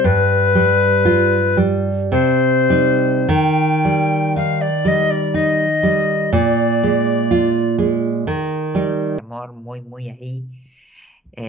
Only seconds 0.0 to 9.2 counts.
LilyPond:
<<
  \new Staff \with { instrumentName = "Recorder" } { \time 3/4 \key ees \major \tempo 4 = 60 b'4. r8 c''4 | g''4 f''16 d''16 ees''16 d''16 ees''4 | d''4. r4. | }
  \new Staff \with { instrumentName = "Nylon-string guitar" } { \clef bass \time 3/4 \key ees \major g,8 g8 f'8 g8 c8 <g ees'>8 | ees8 g8 ees'8 g8 ees'8 g8 | bes,8 aes8 f'8 aes8 ees8 <g ees'>8 | }
>>